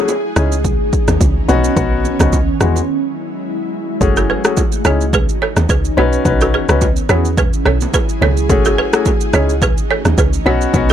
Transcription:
Already playing: grand piano A3 C#4 F#4 G#4, ambient pad G#4
0.08 high bongo, shaker
0.36 log drum bass C#2, grand piano C#4 D#4 E4 G#4, ambient pad C#4, cross-stick, shaker
0.52 shaker
0.64 kick, low conga, shaker
0.93 kick, shaker
1.08 log drum bass D#2, cross-stick, low bongo, shaker
1.21 log drum bass C#2, kick, high bongo, shaker
1.48 log drum bass B1, grand piano B3 C#4 D#4 F#4, low bongo, low conga, shaker
1.64 shaker
1.76 log drum bass B1, grand piano B3 C#4 D#4 F#4, kick, low conga, shaker
2.05 low bongo, shaker
2.19 log drum bass C#2, grand piano B3 C#4 D#4 F#4, kick, cross-stick, low bongo, shaker
2.33 kick, high bongo, shaker
2.60 log drum bass E2, ambient pad F#3 G#3 E4, grand piano G#3 B3 E4 F#4, cross-stick, high bongo, shaker
2.76 high bongo, shaker
4.01 log drum bass F#1, grand piano A3 C#4 F#4 G#4, kick, low conga, shaker
4.16 balafon F#4 A4, shaker
4.30 balafon G#4 B4
4.44 grand piano A3 C#4 F#4 G#4, cross-stick, shaker
4.57 kick, high bongo, shaker
4.72 shaker
4.85 log drum bass C#2, grand piano C#4 D#4 E4 G#4, balafon G#4 C#5, cross-stick, high bongo, shaker
5.01 shaker
5.13 balafon G#4 B4, kick, low conga, shaker
5.29 shaker
5.42 balafon A4 C#5
5.56 log drum bass D#2, cross-stick, low bongo, shaker
5.69 log drum bass C#2, balafon G#4 B4, kick, high bongo, shaker
5.85 shaker
5.97 log drum bass B1, grand piano C#4 D#4 F#4 B4, balafon F#4 C#5, low bongo, low conga
6.13 shaker
6.25 log drum bass B1, grand piano C#4 D#4 F#4 B4, kick, low conga, shaker
6.41 balafon F#4 A4, shaker
6.54 balafon G#4 B4
6.69 log drum bass C#2, grand piano C#4 D#4 F#4 B4, cross-stick, shaker
6.81 kick, high bongo, shaker
6.96 shaker
7.09 log drum bass E2, ambient pad F#3 E4 G#4, grand piano B3 E4 F#4 G#4, balafon G#4 C#5, cross-stick, high bongo, shaker
7.25 shaker
7.37 balafon G#4 B4, kick, low conga, shaker
7.53 shaker
7.65 log drum bass B1, balafon A4 C#5, cross-stick
7.81 low bongo, shaker
7.94 balafon G#4 B4, kick, high bongo, shaker
8.09 shaker
8.22 log drum bass C#2, balafon A4 C#5, low bongo, low conga
8.37 shaker
8.49 log drum bass F#1, grand piano A3 C#4 F#4 G#4, kick, low conga, shaker
8.65 balafon F#4 A4, shaker
8.78 balafon G#4 B4
8.93 grand piano A3 C#4 F#4 G#4, cross-stick, shaker
9.05 kick, high bongo, shaker
9.21 shaker
9.33 log drum bass C#2, grand piano C#4 D#4 E4 G#4, ambient pad C#4, balafon G#4 C#5, cross-stick, high bongo, shaker
9.49 shaker
9.62 balafon G#4 B4, kick, low conga, shaker
9.78 shaker
9.91 balafon A4 C#5
10.05 log drum bass D#2, cross-stick, low bongo, shaker
10.18 log drum bass C#2, balafon G#4 B4, kick, high bongo, shaker
10.33 shaker
10.46 log drum bass B1, grand piano B3 C#4 D#4 F#4, balafon F#4 C#5, low bongo, low conga
10.61 shaker
10.74 log drum bass B1, grand piano B3 C#4 D#4 F#4, kick, low conga, shaker
10.89 shaker

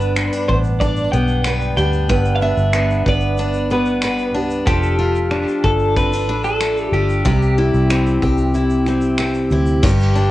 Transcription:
Already playing: fingered electric bass G1, steel-string acoustic guitar G2 B3 D4 B4, clean electric guitar B4
0.00 shaker
0.16 steel-string acoustic guitar C4, finger snap, shaker
0.32 steel-string acoustic guitar D4, shaker
0.48 fingered electric bass A1, steel-string acoustic guitar B3, clean electric guitar C5, kick
0.64 shaker
0.80 steel-string acoustic guitar D4, clean electric guitar D5, kick, shaker
0.96 shaker
1.12 fingered electric bass B1, steel-string acoustic guitar B3 G4, clean electric guitar G5, shaker
1.28 shaker
1.44 steel-string acoustic guitar B3 B4, finger snap, shaker
1.61 shaker
1.77 fingered electric bass D2, steel-string acoustic guitar D4 G4, clean electric guitar G5, shaker
1.93 shaker
2.09 fingered electric bass G1, steel-string acoustic guitar G2 B3 B4, kick, shaker
2.25 shaker
2.35 clean electric guitar F5
2.41 steel-string acoustic guitar B3 D4, clean electric guitar E5
2.57 fingered electric bass G1, shaker
2.73 steel-string acoustic guitar B3 D4, finger snap, shaker
2.90 shaker
3.06 fingered electric bass G1, steel-string acoustic guitar B3 B4, clean electric guitar D5, kick
3.20 shaker
3.38 steel-string acoustic guitar D4, shaker
3.53 shaker
3.70 steel-string acoustic guitar B3 G4, clean electric guitar B4
3.85 shaker
4.02 steel-string acoustic guitar B3 B4, finger snap, shaker
4.18 shaker
4.34 fingered electric bass C2, steel-string acoustic guitar D4 G4
4.50 shaker
4.67 fingered electric bass F1, steel-string acoustic guitar F3 A4, clean electric guitar G4, kick, shaker
4.83 shaker
4.99 steel-string acoustic guitar A3 F4
5.16 shaker
5.31 steel-string acoustic guitar D4, finger snap, shaker
5.48 shaker
5.64 fingered electric bass G1, steel-string acoustic guitar A3 A4, clean electric guitar A4, kick
5.79 shaker
5.97 steel-string acoustic guitar C4 F4, clean electric guitar B4, kick, shaker
6.12 steel-string acoustic guitar D4, shaker
6.28 fingered electric bass A1, steel-string acoustic guitar D4 A4
6.44 clean electric guitar A4, shaker
6.61 steel-string acoustic guitar A3 A4, finger snap, shaker
6.77 shaker
6.92 fingered electric bass G1, steel-string acoustic guitar F4 A4, clean electric guitar G4
7.10 shaker
7.25 fingered electric bass C2, steel-string acoustic guitar C3 G3 G4, kick, shaker
7.42 shaker
7.58 steel-string acoustic guitar C4 E4
7.74 fingered electric bass C2, shaker
7.90 steel-string acoustic guitar C4 E4, finger snap, shaker
8.06 shaker
8.22 fingered electric bass C2, steel-string acoustic guitar C4 G4, kick
8.38 shaker
8.54 steel-string acoustic guitar E4, shaker
8.70 shaker
8.86 steel-string acoustic guitar C4 G4, finger snap, shaker
9.01 shaker
9.18 steel-string acoustic guitar C4 G4, finger snap, shaker
9.34 shaker
9.51 fingered electric bass D2, steel-string acoustic guitar E4 G4, shaker
9.66 shaker
9.83 fingered electric bass G1, steel-string acoustic guitar G2 G4, kick, crash
9.99 shaker
10.15 steel-string acoustic guitar D4, shaker

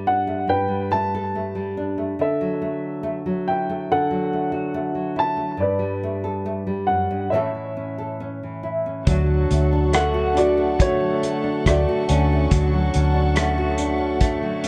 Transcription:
Already playing: nylon-string guitar G2 G3 A3 A4, upright piano B4 D5
0.07 nylon-string guitar D4, upright piano F#5
0.27 nylon-string guitar A3
0.48 nylon-string guitar G2, upright piano B4 G5
0.68 nylon-string guitar G3
0.91 nylon-string guitar A3, upright piano A5
1.15 nylon-string guitar A4
1.35 nylon-string guitar A3
1.55 nylon-string guitar G3
1.77 nylon-string guitar D4
1.98 nylon-string guitar A3
2.19 nylon-string guitar D3, upright piano A4 E5
2.41 nylon-string guitar F#3
2.62 nylon-string guitar A3
3.03 nylon-string guitar A3
3.26 nylon-string guitar F#3
3.48 nylon-string guitar E4, upright piano G5
3.70 nylon-string guitar A3
3.92 nylon-string guitar D3, upright piano A4 F#5
4.11 nylon-string guitar F#3
4.33 nylon-string guitar A3
4.52 nylon-string guitar F#4
4.74 nylon-string guitar A3
4.95 nylon-string guitar F#3
5.16 nylon-string guitar E4, upright piano A5
5.37 nylon-string guitar A3
5.57 nylon-string guitar G2, upright piano D5
5.62 upright piano B4
5.79 nylon-string guitar G3
6.03 nylon-string guitar A3
6.24 nylon-string guitar A4
6.46 nylon-string guitar A3
6.67 nylon-string guitar G3
6.87 nylon-string guitar F#2, upright piano F#5
7.11 nylon-string guitar G2
7.30 nylon-string guitar A2 E3, upright piano C#5 E5
7.34 nylon-string guitar C#4 E4 A4
7.55 nylon-string guitar E3
7.77 nylon-string guitar C#4
7.98 nylon-string guitar A4
8.20 nylon-string guitar C#4
8.43 nylon-string guitar E3
8.63 nylon-string guitar E4
8.86 nylon-string guitar C#4
9.06 fingered electric bass D2, nylon-string guitar D3 F#3 A3 D4 F#4, clean electric guitar F#3, string section A4 F#5 A5 C#6, kick, closed hi-hat
9.26 nylon-string guitar F#3
9.51 fingered electric bass D2, nylon-string guitar A3, closed hi-hat
9.73 nylon-string guitar D4
9.93 nylon-string guitar A3, clean electric guitar A3 F#4, upright piano A4 F#5, cross-stick, closed hi-hat
10.14 nylon-string guitar F#4
10.35 nylon-string guitar D4, upright piano F#4 D5, closed hi-hat
10.58 nylon-string guitar A3
10.79 nylon-string guitar D3, clean electric guitar A3, upright piano F#4 C#5, kick, closed hi-hat
11.01 nylon-string guitar F#3
11.23 nylon-string guitar A3, closed hi-hat
11.44 nylon-string guitar D4
11.66 fingered electric bass D2, nylon-string guitar A3, clean electric guitar A3, upright piano F#4 D5, kick, cross-stick, closed hi-hat
11.89 nylon-string guitar F#4
12.09 fingered electric bass D2, clean electric guitar C#4, nylon-string guitar D4, closed hi-hat
12.33 nylon-string guitar A3
12.51 fingered electric bass D2, nylon-string guitar D3, clean electric guitar F#3, kick, closed hi-hat
12.73 nylon-string guitar F#3
12.94 fingered electric bass D2, nylon-string guitar C#4, closed hi-hat
13.14 nylon-string guitar D4
13.35 clean electric guitar A3 F#4, nylon-string guitar C#4, cross-stick, closed hi-hat
13.58 nylon-string guitar F#4
13.78 nylon-string guitar D4, closed hi-hat
13.98 nylon-string guitar C#4
14.20 nylon-string guitar D3, clean electric guitar A3, kick, closed hi-hat
14.43 nylon-string guitar F#3
14.64 nylon-string guitar C#4, closed hi-hat

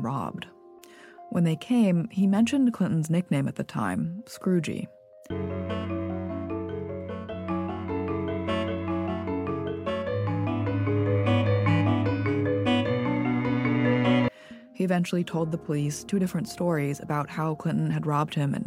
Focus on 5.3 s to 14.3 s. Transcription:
Already playing: cello F#2, french horn E4
5.30 bass clarinet C#3, grand piano G#4, marimba A4
5.50 marimba F#4, grand piano C#5
5.69 bass clarinet A3, marimba A4, grand piano B4
5.90 marimba E4, grand piano C#5
6.09 bass clarinet F#3, marimba F#4, grand piano F#5
6.29 bass clarinet A3, marimba C#4, grand piano E5
6.50 marimba E4, grand piano A4
6.69 bass clarinet C#3, grand piano G#4, marimba A4
6.89 marimba F#4, grand piano C#5
7.09 bass clarinet A3, marimba A4, grand piano B4
7.28 cello F#2, french horn E4, marimba A4, grand piano E5
7.48 bass clarinet F#3, marimba E4, grand piano G#5
7.68 bass clarinet A3, marimba F#4, grand piano F#5
7.88 marimba C#4, grand piano A4
8.08 bass clarinet C#3, marimba E4, grand piano G#4
8.28 marimba A4, grand piano E5
8.48 bass clarinet A3, marimba F#4, grand piano C#5
8.68 marimba A4, grand piano E5
8.87 bass clarinet F#3, marimba E4, grand piano G#5
9.08 bass clarinet A3, marimba F#4, grand piano F#5
9.27 marimba C#4, grand piano A4
9.47 bass clarinet C#3, marimba E4, grand piano G#4
9.66 marimba A4, grand piano E5
9.86 bass clarinet A3, marimba F#4, grand piano C#5
10.07 cello G#2, french horn D4, marimba B4, grand piano D5
10.27 bass clarinet E3, marimba D4, grand piano G#5
10.47 bass clarinet B3, marimba E4, grand piano E5
10.66 marimba C#4, grand piano B4
10.87 bass clarinet C#3, marimba D4, grand piano G#4
11.06 marimba B4, grand piano D5
11.26 bass clarinet B3, marimba E4, grand piano C#5
11.46 marimba B4, grand piano D5
11.66 bass clarinet E3, marimba D4, grand piano G#5
11.86 bass clarinet B3, marimba E4, grand piano E5
12.06 marimba C#4, grand piano B4
12.26 bass clarinet C#3, marimba D4, grand piano G#4
12.45 marimba B4, grand piano D5
12.66 bass clarinet B3, marimba E4, grand piano C#5
12.84 cello B2, french horn D4, marimba B4, grand piano D5
13.05 bass clarinet F#3, marimba D4, grand piano A5
13.25 bass clarinet B3, marimba F#4, grand piano F#5
13.45 marimba C#4, grand piano B4
13.65 bass clarinet C#3, marimba D4, grand piano A4
13.84 marimba B4, grand piano D5
14.04 bass clarinet B3, marimba F#4, grand piano C#5
14.24 marimba B4, grand piano D5

